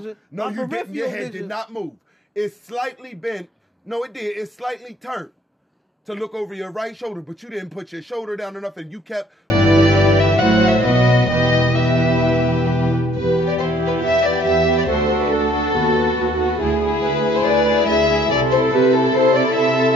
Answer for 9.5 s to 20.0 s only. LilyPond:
<<
  \new Staff \with { instrumentName = "Violin section" } { \time 4/4 \key e \minor \tempo 4 = 139 d''4. e''8 \tuplet 3/2 { fis''4 e''8 } dis''4 | dis''4 e''2 r4 | b'8. d''16 \tuplet 3/2 { c''4 b'8 } e''8 d''8 e''8. d''16 | c''8. b'16 a'2. |
r4 b'8. c''16 d''4 e''4 | d''8 c''8 b'8 a'8 c''8 d''8 e''4 | }
  \new Staff \with { instrumentName = "Viola section" } { \time 4/4 \key e \minor <e e'>2 <fis e'>4 <fis b>4 | <e b>4 <e b>2~ <e b>8 r8 | g'4 e'4 g'2 | a'2 fis'4 fis'4 |
gis'2 b'4 gis'4 | a'4 g'4 a'4 a'4 | }
  \new Staff \with { instrumentName = "Violin section" } { \time 4/4 \key e \minor <g' b'>2 <fis' c''>4 <fis' b'>4 | <g' b'>4 <g' b'>2~ <g' b'>8 r8 | r8 <b g'>4 <b g'>4 <b g'>4 <b g'>8 | <d' fis'>8 <d' fis'>4 <d' fis'>8 <b fis'>8 <b fis'>4 <b fis'>8 |
<e' gis'>8 <e' gis'>4 <e' gis'>4 <e' gis'>4 <e' gis'>8 | r8 <e' a'>4 <e' a'>4 <e' a'>4 <e' a'>8 | }
  \new Staff \with { instrumentName = "Cello section" } { \clef bass \time 4/4 \key e \minor g,2 a,4 b,4 | e,2.~ e,8 r8 | e,4 e,4 e,4 e,4 | d,4 d,4 dis,4 dis,4 |
d,4 d,4 d,4 d,4 | c4 c4 c4 c4 | }
  \new Staff \with { instrumentName = "Double bass section" } { \clef bass \time 4/4 \key e \minor g,,2 a,,4 b,,4 | e,,2.~ e,,8 r8 | e,,4 r2. | d,4 r4 dis,4 r4 |
d,4 r2. | c,4 r2. | }
>>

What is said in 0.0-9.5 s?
vision- no, my you didn't. Your head vision- did not move. It's slightly bent. No, it did. It slightly turned to look over your right shoulder, but you didn't put your shoulder down enough, and you kept